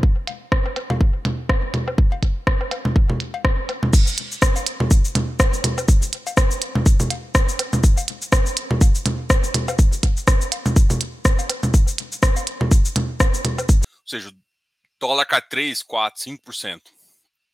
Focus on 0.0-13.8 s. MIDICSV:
0, 0, Header, 1, 2, 480
1, 0, Start_track
1, 0, Tempo, 487805
1, 31, Time_signature, 4, 2, 24, 8
1, 13623, End_track
2, 0, Start_track
2, 0, Title_t, "Drums"
2, 30, Note_on_c, 9, 36, 108
2, 129, Note_off_c, 9, 36, 0
2, 270, Note_on_c, 9, 42, 88
2, 270, Note_on_c, 9, 56, 67
2, 368, Note_off_c, 9, 56, 0
2, 369, Note_off_c, 9, 42, 0
2, 510, Note_on_c, 9, 36, 110
2, 510, Note_on_c, 9, 37, 86
2, 609, Note_off_c, 9, 36, 0
2, 609, Note_off_c, 9, 37, 0
2, 646, Note_on_c, 9, 77, 64
2, 744, Note_off_c, 9, 77, 0
2, 750, Note_on_c, 9, 42, 82
2, 750, Note_on_c, 9, 77, 66
2, 849, Note_off_c, 9, 42, 0
2, 849, Note_off_c, 9, 77, 0
2, 886, Note_on_c, 9, 56, 66
2, 886, Note_on_c, 9, 64, 94
2, 985, Note_off_c, 9, 56, 0
2, 985, Note_off_c, 9, 64, 0
2, 990, Note_on_c, 9, 36, 106
2, 1089, Note_off_c, 9, 36, 0
2, 1230, Note_on_c, 9, 42, 85
2, 1230, Note_on_c, 9, 64, 87
2, 1328, Note_off_c, 9, 64, 0
2, 1329, Note_off_c, 9, 42, 0
2, 1470, Note_on_c, 9, 36, 109
2, 1470, Note_on_c, 9, 37, 87
2, 1470, Note_on_c, 9, 56, 64
2, 1568, Note_off_c, 9, 36, 0
2, 1568, Note_off_c, 9, 56, 0
2, 1569, Note_off_c, 9, 37, 0
2, 1710, Note_on_c, 9, 42, 89
2, 1710, Note_on_c, 9, 64, 88
2, 1808, Note_off_c, 9, 64, 0
2, 1809, Note_off_c, 9, 42, 0
2, 1846, Note_on_c, 9, 77, 63
2, 1944, Note_off_c, 9, 77, 0
2, 1950, Note_on_c, 9, 36, 113
2, 2048, Note_off_c, 9, 36, 0
2, 2086, Note_on_c, 9, 56, 65
2, 2184, Note_off_c, 9, 56, 0
2, 2190, Note_on_c, 9, 36, 53
2, 2190, Note_on_c, 9, 42, 88
2, 2288, Note_off_c, 9, 36, 0
2, 2289, Note_off_c, 9, 42, 0
2, 2430, Note_on_c, 9, 36, 105
2, 2430, Note_on_c, 9, 37, 92
2, 2529, Note_off_c, 9, 36, 0
2, 2529, Note_off_c, 9, 37, 0
2, 2566, Note_on_c, 9, 77, 62
2, 2664, Note_off_c, 9, 77, 0
2, 2670, Note_on_c, 9, 42, 86
2, 2670, Note_on_c, 9, 56, 69
2, 2670, Note_on_c, 9, 77, 64
2, 2768, Note_off_c, 9, 56, 0
2, 2768, Note_off_c, 9, 77, 0
2, 2769, Note_off_c, 9, 42, 0
2, 2806, Note_on_c, 9, 64, 98
2, 2904, Note_off_c, 9, 64, 0
2, 2910, Note_on_c, 9, 36, 111
2, 3009, Note_off_c, 9, 36, 0
2, 3046, Note_on_c, 9, 64, 83
2, 3145, Note_off_c, 9, 64, 0
2, 3151, Note_on_c, 9, 42, 88
2, 3249, Note_off_c, 9, 42, 0
2, 3286, Note_on_c, 9, 56, 67
2, 3385, Note_off_c, 9, 56, 0
2, 3390, Note_on_c, 9, 36, 113
2, 3390, Note_on_c, 9, 37, 90
2, 3489, Note_off_c, 9, 36, 0
2, 3489, Note_off_c, 9, 37, 0
2, 3630, Note_on_c, 9, 77, 66
2, 3631, Note_on_c, 9, 42, 88
2, 3729, Note_off_c, 9, 42, 0
2, 3729, Note_off_c, 9, 77, 0
2, 3767, Note_on_c, 9, 64, 93
2, 3865, Note_off_c, 9, 64, 0
2, 3870, Note_on_c, 9, 36, 126
2, 3870, Note_on_c, 9, 49, 104
2, 3870, Note_on_c, 9, 69, 69
2, 3969, Note_off_c, 9, 36, 0
2, 3969, Note_off_c, 9, 49, 0
2, 3969, Note_off_c, 9, 69, 0
2, 4006, Note_on_c, 9, 69, 48
2, 4105, Note_off_c, 9, 69, 0
2, 4111, Note_on_c, 9, 42, 98
2, 4209, Note_off_c, 9, 42, 0
2, 4247, Note_on_c, 9, 69, 31
2, 4345, Note_off_c, 9, 69, 0
2, 4350, Note_on_c, 9, 36, 117
2, 4350, Note_on_c, 9, 37, 102
2, 4350, Note_on_c, 9, 69, 69
2, 4449, Note_off_c, 9, 36, 0
2, 4449, Note_off_c, 9, 37, 0
2, 4449, Note_off_c, 9, 69, 0
2, 4486, Note_on_c, 9, 56, 69
2, 4486, Note_on_c, 9, 69, 45
2, 4585, Note_off_c, 9, 56, 0
2, 4585, Note_off_c, 9, 69, 0
2, 4590, Note_on_c, 9, 42, 97
2, 4689, Note_off_c, 9, 42, 0
2, 4726, Note_on_c, 9, 64, 101
2, 4824, Note_off_c, 9, 64, 0
2, 4830, Note_on_c, 9, 36, 124
2, 4830, Note_on_c, 9, 69, 70
2, 4929, Note_off_c, 9, 36, 0
2, 4929, Note_off_c, 9, 69, 0
2, 4966, Note_on_c, 9, 69, 43
2, 5065, Note_off_c, 9, 69, 0
2, 5070, Note_on_c, 9, 64, 104
2, 5071, Note_on_c, 9, 42, 94
2, 5168, Note_off_c, 9, 64, 0
2, 5169, Note_off_c, 9, 42, 0
2, 5310, Note_on_c, 9, 36, 126
2, 5310, Note_on_c, 9, 56, 65
2, 5311, Note_on_c, 9, 37, 102
2, 5311, Note_on_c, 9, 69, 65
2, 5408, Note_off_c, 9, 56, 0
2, 5409, Note_off_c, 9, 36, 0
2, 5409, Note_off_c, 9, 37, 0
2, 5409, Note_off_c, 9, 69, 0
2, 5446, Note_on_c, 9, 69, 44
2, 5545, Note_off_c, 9, 69, 0
2, 5550, Note_on_c, 9, 64, 96
2, 5551, Note_on_c, 9, 42, 97
2, 5648, Note_off_c, 9, 64, 0
2, 5649, Note_off_c, 9, 42, 0
2, 5686, Note_on_c, 9, 69, 31
2, 5686, Note_on_c, 9, 77, 69
2, 5784, Note_off_c, 9, 77, 0
2, 5785, Note_off_c, 9, 69, 0
2, 5790, Note_on_c, 9, 36, 125
2, 5790, Note_on_c, 9, 69, 66
2, 5889, Note_off_c, 9, 36, 0
2, 5889, Note_off_c, 9, 69, 0
2, 5926, Note_on_c, 9, 69, 47
2, 6025, Note_off_c, 9, 69, 0
2, 6030, Note_on_c, 9, 42, 93
2, 6129, Note_off_c, 9, 42, 0
2, 6166, Note_on_c, 9, 56, 68
2, 6166, Note_on_c, 9, 69, 31
2, 6265, Note_off_c, 9, 56, 0
2, 6265, Note_off_c, 9, 69, 0
2, 6270, Note_on_c, 9, 36, 126
2, 6271, Note_on_c, 9, 37, 100
2, 6271, Note_on_c, 9, 69, 63
2, 6369, Note_off_c, 9, 36, 0
2, 6369, Note_off_c, 9, 37, 0
2, 6369, Note_off_c, 9, 69, 0
2, 6407, Note_on_c, 9, 69, 45
2, 6505, Note_off_c, 9, 69, 0
2, 6511, Note_on_c, 9, 42, 100
2, 6609, Note_off_c, 9, 42, 0
2, 6646, Note_on_c, 9, 64, 99
2, 6744, Note_off_c, 9, 64, 0
2, 6751, Note_on_c, 9, 36, 127
2, 6751, Note_on_c, 9, 69, 63
2, 6849, Note_off_c, 9, 36, 0
2, 6849, Note_off_c, 9, 69, 0
2, 6886, Note_on_c, 9, 64, 91
2, 6887, Note_on_c, 9, 69, 43
2, 6985, Note_off_c, 9, 64, 0
2, 6985, Note_off_c, 9, 69, 0
2, 6991, Note_on_c, 9, 42, 98
2, 6991, Note_on_c, 9, 56, 68
2, 7089, Note_off_c, 9, 42, 0
2, 7089, Note_off_c, 9, 56, 0
2, 7231, Note_on_c, 9, 36, 125
2, 7231, Note_on_c, 9, 37, 98
2, 7231, Note_on_c, 9, 69, 64
2, 7329, Note_off_c, 9, 36, 0
2, 7329, Note_off_c, 9, 37, 0
2, 7329, Note_off_c, 9, 69, 0
2, 7367, Note_on_c, 9, 69, 46
2, 7465, Note_off_c, 9, 69, 0
2, 7471, Note_on_c, 9, 42, 105
2, 7471, Note_on_c, 9, 77, 72
2, 7569, Note_off_c, 9, 42, 0
2, 7569, Note_off_c, 9, 77, 0
2, 7607, Note_on_c, 9, 64, 100
2, 7607, Note_on_c, 9, 69, 30
2, 7705, Note_off_c, 9, 64, 0
2, 7706, Note_off_c, 9, 69, 0
2, 7711, Note_on_c, 9, 36, 127
2, 7711, Note_on_c, 9, 69, 62
2, 7809, Note_off_c, 9, 36, 0
2, 7810, Note_off_c, 9, 69, 0
2, 7847, Note_on_c, 9, 56, 69
2, 7847, Note_on_c, 9, 69, 44
2, 7945, Note_off_c, 9, 69, 0
2, 7946, Note_off_c, 9, 56, 0
2, 7951, Note_on_c, 9, 42, 102
2, 8049, Note_off_c, 9, 42, 0
2, 8087, Note_on_c, 9, 69, 31
2, 8186, Note_off_c, 9, 69, 0
2, 8191, Note_on_c, 9, 36, 127
2, 8191, Note_on_c, 9, 37, 103
2, 8191, Note_on_c, 9, 69, 62
2, 8289, Note_off_c, 9, 36, 0
2, 8290, Note_off_c, 9, 37, 0
2, 8290, Note_off_c, 9, 69, 0
2, 8327, Note_on_c, 9, 69, 42
2, 8425, Note_off_c, 9, 69, 0
2, 8431, Note_on_c, 9, 42, 96
2, 8529, Note_off_c, 9, 42, 0
2, 8567, Note_on_c, 9, 64, 99
2, 8666, Note_off_c, 9, 64, 0
2, 8671, Note_on_c, 9, 36, 127
2, 8671, Note_on_c, 9, 56, 65
2, 8671, Note_on_c, 9, 69, 63
2, 8769, Note_off_c, 9, 36, 0
2, 8770, Note_off_c, 9, 56, 0
2, 8770, Note_off_c, 9, 69, 0
2, 8807, Note_on_c, 9, 69, 42
2, 8905, Note_off_c, 9, 69, 0
2, 8911, Note_on_c, 9, 42, 101
2, 8911, Note_on_c, 9, 64, 99
2, 9010, Note_off_c, 9, 42, 0
2, 9010, Note_off_c, 9, 64, 0
2, 9151, Note_on_c, 9, 36, 127
2, 9151, Note_on_c, 9, 37, 97
2, 9151, Note_on_c, 9, 69, 64
2, 9249, Note_off_c, 9, 36, 0
2, 9250, Note_off_c, 9, 37, 0
2, 9250, Note_off_c, 9, 69, 0
2, 9287, Note_on_c, 9, 69, 41
2, 9386, Note_off_c, 9, 69, 0
2, 9391, Note_on_c, 9, 42, 101
2, 9391, Note_on_c, 9, 64, 99
2, 9490, Note_off_c, 9, 42, 0
2, 9490, Note_off_c, 9, 64, 0
2, 9527, Note_on_c, 9, 69, 30
2, 9528, Note_on_c, 9, 56, 68
2, 9528, Note_on_c, 9, 77, 75
2, 9626, Note_off_c, 9, 56, 0
2, 9626, Note_off_c, 9, 69, 0
2, 9626, Note_off_c, 9, 77, 0
2, 9631, Note_on_c, 9, 36, 122
2, 9631, Note_on_c, 9, 69, 63
2, 9729, Note_off_c, 9, 36, 0
2, 9730, Note_off_c, 9, 69, 0
2, 9767, Note_on_c, 9, 69, 42
2, 9866, Note_off_c, 9, 69, 0
2, 9871, Note_on_c, 9, 36, 65
2, 9871, Note_on_c, 9, 42, 94
2, 9969, Note_off_c, 9, 36, 0
2, 9969, Note_off_c, 9, 42, 0
2, 10007, Note_on_c, 9, 69, 28
2, 10105, Note_off_c, 9, 69, 0
2, 10111, Note_on_c, 9, 36, 127
2, 10111, Note_on_c, 9, 37, 92
2, 10111, Note_on_c, 9, 69, 64
2, 10209, Note_off_c, 9, 36, 0
2, 10209, Note_off_c, 9, 37, 0
2, 10209, Note_off_c, 9, 69, 0
2, 10247, Note_on_c, 9, 69, 40
2, 10345, Note_off_c, 9, 69, 0
2, 10351, Note_on_c, 9, 42, 97
2, 10351, Note_on_c, 9, 56, 63
2, 10449, Note_off_c, 9, 42, 0
2, 10450, Note_off_c, 9, 56, 0
2, 10486, Note_on_c, 9, 64, 99
2, 10487, Note_on_c, 9, 69, 26
2, 10585, Note_off_c, 9, 64, 0
2, 10585, Note_off_c, 9, 69, 0
2, 10591, Note_on_c, 9, 36, 127
2, 10591, Note_on_c, 9, 69, 62
2, 10689, Note_off_c, 9, 36, 0
2, 10689, Note_off_c, 9, 69, 0
2, 10726, Note_on_c, 9, 64, 86
2, 10727, Note_on_c, 9, 69, 42
2, 10825, Note_off_c, 9, 64, 0
2, 10825, Note_off_c, 9, 69, 0
2, 10831, Note_on_c, 9, 42, 96
2, 10930, Note_off_c, 9, 42, 0
2, 11071, Note_on_c, 9, 36, 127
2, 11072, Note_on_c, 9, 37, 92
2, 11072, Note_on_c, 9, 69, 62
2, 11169, Note_off_c, 9, 36, 0
2, 11170, Note_off_c, 9, 37, 0
2, 11170, Note_off_c, 9, 69, 0
2, 11206, Note_on_c, 9, 56, 62
2, 11207, Note_on_c, 9, 69, 40
2, 11304, Note_off_c, 9, 56, 0
2, 11305, Note_off_c, 9, 69, 0
2, 11311, Note_on_c, 9, 42, 105
2, 11311, Note_on_c, 9, 77, 73
2, 11409, Note_off_c, 9, 77, 0
2, 11410, Note_off_c, 9, 42, 0
2, 11446, Note_on_c, 9, 64, 91
2, 11447, Note_on_c, 9, 69, 29
2, 11545, Note_off_c, 9, 64, 0
2, 11545, Note_off_c, 9, 69, 0
2, 11551, Note_on_c, 9, 36, 123
2, 11551, Note_on_c, 9, 69, 63
2, 11649, Note_off_c, 9, 36, 0
2, 11650, Note_off_c, 9, 69, 0
2, 11688, Note_on_c, 9, 69, 44
2, 11786, Note_off_c, 9, 69, 0
2, 11792, Note_on_c, 9, 42, 93
2, 11890, Note_off_c, 9, 42, 0
2, 11928, Note_on_c, 9, 69, 29
2, 12026, Note_off_c, 9, 69, 0
2, 12031, Note_on_c, 9, 36, 123
2, 12031, Note_on_c, 9, 37, 94
2, 12031, Note_on_c, 9, 69, 63
2, 12129, Note_off_c, 9, 36, 0
2, 12130, Note_off_c, 9, 37, 0
2, 12130, Note_off_c, 9, 69, 0
2, 12166, Note_on_c, 9, 56, 60
2, 12167, Note_on_c, 9, 69, 43
2, 12265, Note_off_c, 9, 56, 0
2, 12266, Note_off_c, 9, 69, 0
2, 12271, Note_on_c, 9, 42, 95
2, 12369, Note_off_c, 9, 42, 0
2, 12407, Note_on_c, 9, 64, 96
2, 12505, Note_off_c, 9, 64, 0
2, 12511, Note_on_c, 9, 36, 125
2, 12511, Note_on_c, 9, 69, 65
2, 12609, Note_off_c, 9, 36, 0
2, 12610, Note_off_c, 9, 69, 0
2, 12647, Note_on_c, 9, 69, 42
2, 12746, Note_off_c, 9, 69, 0
2, 12751, Note_on_c, 9, 42, 92
2, 12751, Note_on_c, 9, 64, 91
2, 12850, Note_off_c, 9, 42, 0
2, 12850, Note_off_c, 9, 64, 0
2, 12991, Note_on_c, 9, 36, 121
2, 12991, Note_on_c, 9, 37, 94
2, 12991, Note_on_c, 9, 56, 63
2, 12991, Note_on_c, 9, 69, 60
2, 13089, Note_off_c, 9, 36, 0
2, 13089, Note_off_c, 9, 56, 0
2, 13090, Note_off_c, 9, 37, 0
2, 13090, Note_off_c, 9, 69, 0
2, 13127, Note_on_c, 9, 69, 44
2, 13226, Note_off_c, 9, 69, 0
2, 13231, Note_on_c, 9, 42, 100
2, 13231, Note_on_c, 9, 64, 93
2, 13329, Note_off_c, 9, 64, 0
2, 13330, Note_off_c, 9, 42, 0
2, 13367, Note_on_c, 9, 69, 29
2, 13367, Note_on_c, 9, 77, 73
2, 13465, Note_off_c, 9, 77, 0
2, 13466, Note_off_c, 9, 69, 0
2, 13471, Note_on_c, 9, 36, 118
2, 13471, Note_on_c, 9, 69, 65
2, 13569, Note_off_c, 9, 36, 0
2, 13570, Note_off_c, 9, 69, 0
2, 13623, End_track
0, 0, End_of_file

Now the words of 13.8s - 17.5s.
ou seja, o dólar cai 3, 4, 5%,